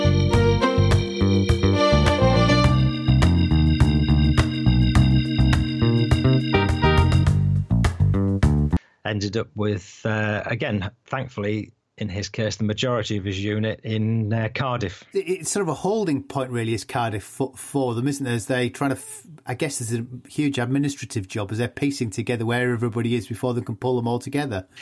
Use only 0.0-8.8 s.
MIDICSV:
0, 0, Header, 1, 7, 480
1, 0, Start_track
1, 0, Key_signature, -2, "minor"
1, 0, Tempo, 578035
1, 277, Time_signature, 4, 2, 24, 8
1, 7279, End_track
2, 0, Start_track
2, 0, Title_t, "Horn section"
2, 0, Program_c, 0, 61
2, 5425, Note_on_c, 0, 63, 93
2, 5427, Note_on_c, 0, 67, 91
2, 5430, Note_on_c, 0, 70, 91
2, 5505, Note_off_c, 0, 63, 0
2, 5506, Note_off_c, 0, 67, 0
2, 5508, Note_off_c, 0, 70, 0
2, 5671, Note_on_c, 0, 63, 86
2, 5671, Note_on_c, 0, 67, 81
2, 5671, Note_on_c, 0, 70, 99
2, 5825, Note_off_c, 0, 63, 0
2, 5825, Note_off_c, 0, 67, 0
2, 5825, Note_off_c, 0, 70, 0
2, 7279, End_track
3, 0, Start_track
3, 0, Title_t, "String section"
3, 0, Program_c, 1, 48
3, 275, Note_on_c, 1, 70, 90
3, 276, Note_on_c, 1, 58, 87
3, 372, Note_off_c, 1, 70, 0
3, 373, Note_off_c, 1, 58, 0
3, 512, Note_on_c, 1, 60, 82
3, 515, Note_on_c, 1, 72, 93
3, 610, Note_off_c, 1, 60, 0
3, 611, Note_off_c, 1, 72, 0
3, 1469, Note_on_c, 1, 74, 85
3, 1474, Note_on_c, 1, 62, 82
3, 1663, Note_off_c, 1, 74, 0
3, 1666, Note_off_c, 1, 62, 0
3, 1707, Note_on_c, 1, 74, 78
3, 1708, Note_on_c, 1, 62, 76
3, 1806, Note_off_c, 1, 62, 0
3, 1806, Note_off_c, 1, 74, 0
3, 1832, Note_on_c, 1, 60, 78
3, 1833, Note_on_c, 1, 72, 81
3, 1929, Note_off_c, 1, 60, 0
3, 1929, Note_off_c, 1, 72, 0
3, 1941, Note_on_c, 1, 74, 96
3, 1943, Note_on_c, 1, 62, 90
3, 2042, Note_off_c, 1, 74, 0
3, 2043, Note_off_c, 1, 62, 0
3, 2064, Note_on_c, 1, 62, 77
3, 2065, Note_on_c, 1, 74, 97
3, 2164, Note_off_c, 1, 62, 0
3, 2164, Note_off_c, 1, 74, 0
3, 7279, End_track
4, 0, Start_track
4, 0, Title_t, "Tonewheel organ"
4, 0, Program_c, 2, 16
4, 0, Note_on_c, 2, 55, 64
4, 0, Note_on_c, 2, 65, 52
4, 0, Note_on_c, 2, 70, 72
4, 2157, Note_off_c, 2, 65, 0
4, 2158, Note_off_c, 2, 70, 0
4, 2159, Note_off_c, 2, 55, 0
4, 2196, Note_on_c, 2, 48, 67
4, 2198, Note_on_c, 2, 58, 63
4, 2199, Note_on_c, 2, 63, 73
4, 6003, Note_off_c, 2, 48, 0
4, 6004, Note_off_c, 2, 58, 0
4, 6004, Note_off_c, 2, 63, 0
4, 7279, End_track
5, 0, Start_track
5, 0, Title_t, "Picked electric bass"
5, 0, Program_c, 3, 34
5, 36, Note_on_c, 3, 30, 81
5, 211, Note_off_c, 3, 30, 0
5, 277, Note_on_c, 3, 31, 107
5, 451, Note_off_c, 3, 31, 0
5, 643, Note_on_c, 3, 31, 104
5, 815, Note_off_c, 3, 31, 0
5, 1003, Note_on_c, 3, 43, 83
5, 1175, Note_off_c, 3, 43, 0
5, 1354, Note_on_c, 3, 43, 104
5, 1441, Note_off_c, 3, 43, 0
5, 1595, Note_on_c, 3, 38, 94
5, 1682, Note_off_c, 3, 38, 0
5, 1840, Note_on_c, 3, 34, 85
5, 1925, Note_off_c, 3, 34, 0
5, 1957, Note_on_c, 3, 34, 87
5, 2043, Note_off_c, 3, 34, 0
5, 2076, Note_on_c, 3, 35, 83
5, 2162, Note_off_c, 3, 35, 0
5, 2195, Note_on_c, 3, 36, 98
5, 2369, Note_off_c, 3, 36, 0
5, 2558, Note_on_c, 3, 36, 98
5, 2643, Note_off_c, 3, 36, 0
5, 2677, Note_on_c, 3, 41, 101
5, 2850, Note_off_c, 3, 41, 0
5, 2914, Note_on_c, 3, 39, 88
5, 3088, Note_off_c, 3, 39, 0
5, 3162, Note_on_c, 3, 38, 84
5, 3333, Note_off_c, 3, 38, 0
5, 3391, Note_on_c, 3, 38, 94
5, 3566, Note_off_c, 3, 38, 0
5, 3871, Note_on_c, 3, 35, 80
5, 4046, Note_off_c, 3, 35, 0
5, 4117, Note_on_c, 3, 36, 98
5, 4290, Note_off_c, 3, 36, 0
5, 4471, Note_on_c, 3, 36, 96
5, 4646, Note_off_c, 3, 36, 0
5, 4830, Note_on_c, 3, 46, 83
5, 5005, Note_off_c, 3, 46, 0
5, 5185, Note_on_c, 3, 48, 102
5, 5275, Note_off_c, 3, 48, 0
5, 5434, Note_on_c, 3, 43, 90
5, 5521, Note_off_c, 3, 43, 0
5, 5674, Note_on_c, 3, 39, 97
5, 5762, Note_off_c, 3, 39, 0
5, 5794, Note_on_c, 3, 29, 90
5, 5882, Note_off_c, 3, 29, 0
5, 5917, Note_on_c, 3, 30, 94
5, 6004, Note_off_c, 3, 30, 0
5, 6036, Note_on_c, 3, 31, 87
5, 6298, Note_off_c, 3, 31, 0
5, 6400, Note_on_c, 3, 34, 76
5, 6486, Note_off_c, 3, 34, 0
5, 6642, Note_on_c, 3, 31, 83
5, 6728, Note_off_c, 3, 31, 0
5, 6759, Note_on_c, 3, 43, 78
5, 6934, Note_off_c, 3, 43, 0
5, 6999, Note_on_c, 3, 38, 88
5, 7174, Note_off_c, 3, 38, 0
5, 7246, Note_on_c, 3, 41, 73
5, 7279, Note_off_c, 3, 41, 0
5, 7279, End_track
6, 0, Start_track
6, 0, Title_t, "Cajon"
6, 46, Note_on_c, 9, 38, 34
6, 129, Note_off_c, 9, 38, 0
6, 166, Note_on_c, 9, 38, 26
6, 249, Note_off_c, 9, 38, 0
6, 277, Note_on_c, 9, 36, 112
6, 360, Note_off_c, 9, 36, 0
6, 396, Note_on_c, 9, 38, 28
6, 479, Note_off_c, 9, 38, 0
6, 522, Note_on_c, 9, 38, 33
6, 605, Note_off_c, 9, 38, 0
6, 637, Note_on_c, 9, 38, 24
6, 720, Note_off_c, 9, 38, 0
6, 756, Note_on_c, 9, 36, 109
6, 762, Note_on_c, 9, 38, 96
6, 839, Note_off_c, 9, 36, 0
6, 845, Note_off_c, 9, 38, 0
6, 878, Note_on_c, 9, 38, 27
6, 961, Note_off_c, 9, 38, 0
6, 996, Note_on_c, 9, 38, 36
6, 1079, Note_off_c, 9, 38, 0
6, 1119, Note_on_c, 9, 38, 25
6, 1202, Note_off_c, 9, 38, 0
6, 1238, Note_on_c, 9, 36, 96
6, 1321, Note_off_c, 9, 36, 0
6, 1356, Note_on_c, 9, 38, 24
6, 1439, Note_off_c, 9, 38, 0
6, 1471, Note_on_c, 9, 38, 32
6, 1554, Note_off_c, 9, 38, 0
6, 1597, Note_on_c, 9, 38, 24
6, 1680, Note_off_c, 9, 38, 0
6, 1714, Note_on_c, 9, 36, 100
6, 1724, Note_on_c, 9, 38, 98
6, 1797, Note_off_c, 9, 36, 0
6, 1807, Note_off_c, 9, 38, 0
6, 1846, Note_on_c, 9, 38, 23
6, 1929, Note_off_c, 9, 38, 0
6, 1963, Note_on_c, 9, 38, 34
6, 2046, Note_off_c, 9, 38, 0
6, 2082, Note_on_c, 9, 38, 25
6, 2165, Note_off_c, 9, 38, 0
6, 2194, Note_on_c, 9, 36, 116
6, 2277, Note_off_c, 9, 36, 0
6, 2319, Note_on_c, 9, 38, 29
6, 2402, Note_off_c, 9, 38, 0
6, 2444, Note_on_c, 9, 38, 34
6, 2527, Note_off_c, 9, 38, 0
6, 2553, Note_on_c, 9, 38, 25
6, 2636, Note_off_c, 9, 38, 0
6, 2674, Note_on_c, 9, 36, 106
6, 2679, Note_on_c, 9, 38, 109
6, 2757, Note_off_c, 9, 36, 0
6, 2762, Note_off_c, 9, 38, 0
6, 2800, Note_on_c, 9, 38, 26
6, 2883, Note_off_c, 9, 38, 0
6, 2912, Note_on_c, 9, 38, 34
6, 2995, Note_off_c, 9, 38, 0
6, 3039, Note_on_c, 9, 38, 24
6, 3122, Note_off_c, 9, 38, 0
6, 3158, Note_on_c, 9, 36, 104
6, 3241, Note_off_c, 9, 36, 0
6, 3281, Note_on_c, 9, 38, 23
6, 3364, Note_off_c, 9, 38, 0
6, 3396, Note_on_c, 9, 38, 36
6, 3479, Note_off_c, 9, 38, 0
6, 3518, Note_on_c, 9, 38, 25
6, 3601, Note_off_c, 9, 38, 0
6, 3634, Note_on_c, 9, 36, 109
6, 3649, Note_on_c, 9, 38, 95
6, 3717, Note_off_c, 9, 36, 0
6, 3732, Note_off_c, 9, 38, 0
6, 3767, Note_on_c, 9, 38, 27
6, 3850, Note_off_c, 9, 38, 0
6, 3878, Note_on_c, 9, 38, 38
6, 3961, Note_off_c, 9, 38, 0
6, 3996, Note_on_c, 9, 38, 27
6, 4080, Note_off_c, 9, 38, 0
6, 4113, Note_on_c, 9, 36, 105
6, 4196, Note_off_c, 9, 36, 0
6, 4237, Note_on_c, 9, 38, 25
6, 4320, Note_off_c, 9, 38, 0
6, 4359, Note_on_c, 9, 38, 33
6, 4442, Note_off_c, 9, 38, 0
6, 4475, Note_on_c, 9, 38, 21
6, 4483, Note_off_c, 9, 38, 0
6, 4483, Note_on_c, 9, 38, 38
6, 4566, Note_off_c, 9, 38, 0
6, 4591, Note_on_c, 9, 36, 113
6, 4594, Note_on_c, 9, 38, 96
6, 4674, Note_off_c, 9, 36, 0
6, 4677, Note_off_c, 9, 38, 0
6, 4715, Note_on_c, 9, 38, 27
6, 4798, Note_off_c, 9, 38, 0
6, 4954, Note_on_c, 9, 38, 28
6, 5037, Note_off_c, 9, 38, 0
6, 5076, Note_on_c, 9, 36, 90
6, 5159, Note_off_c, 9, 36, 0
6, 5200, Note_on_c, 9, 38, 22
6, 5283, Note_off_c, 9, 38, 0
6, 5313, Note_on_c, 9, 38, 34
6, 5396, Note_off_c, 9, 38, 0
6, 5434, Note_on_c, 9, 38, 23
6, 5517, Note_off_c, 9, 38, 0
6, 5553, Note_on_c, 9, 36, 92
6, 5564, Note_on_c, 9, 38, 51
6, 5636, Note_off_c, 9, 36, 0
6, 5647, Note_off_c, 9, 38, 0
6, 5684, Note_on_c, 9, 38, 26
6, 5767, Note_off_c, 9, 38, 0
6, 5793, Note_on_c, 9, 36, 92
6, 5876, Note_off_c, 9, 36, 0
6, 5913, Note_on_c, 9, 36, 97
6, 5996, Note_off_c, 9, 36, 0
6, 6033, Note_on_c, 9, 36, 92
6, 6116, Note_off_c, 9, 36, 0
6, 6155, Note_on_c, 9, 38, 22
6, 6238, Note_off_c, 9, 38, 0
6, 6274, Note_on_c, 9, 38, 27
6, 6357, Note_off_c, 9, 38, 0
6, 6391, Note_on_c, 9, 38, 21
6, 6474, Note_off_c, 9, 38, 0
6, 6514, Note_on_c, 9, 36, 100
6, 6518, Note_on_c, 9, 38, 90
6, 6597, Note_off_c, 9, 36, 0
6, 6601, Note_off_c, 9, 38, 0
6, 6641, Note_on_c, 9, 38, 20
6, 6724, Note_off_c, 9, 38, 0
6, 6755, Note_on_c, 9, 38, 29
6, 6838, Note_off_c, 9, 38, 0
6, 6876, Note_on_c, 9, 38, 24
6, 6959, Note_off_c, 9, 38, 0
6, 6998, Note_on_c, 9, 36, 91
6, 7081, Note_off_c, 9, 36, 0
6, 7119, Note_on_c, 9, 38, 21
6, 7202, Note_off_c, 9, 38, 0
6, 7231, Note_on_c, 9, 38, 32
6, 7279, Note_off_c, 9, 38, 0
6, 7279, End_track
7, 0, Start_track
7, 0, Title_t, "Muted picked electric bass strokes"
7, 1240, Note_on_c, 9, 29, 50
7, 1323, Note_off_c, 9, 29, 0
7, 5079, Note_on_c, 9, 29, 46
7, 5162, Note_off_c, 9, 29, 0
7, 7279, End_track
0, 0, End_of_file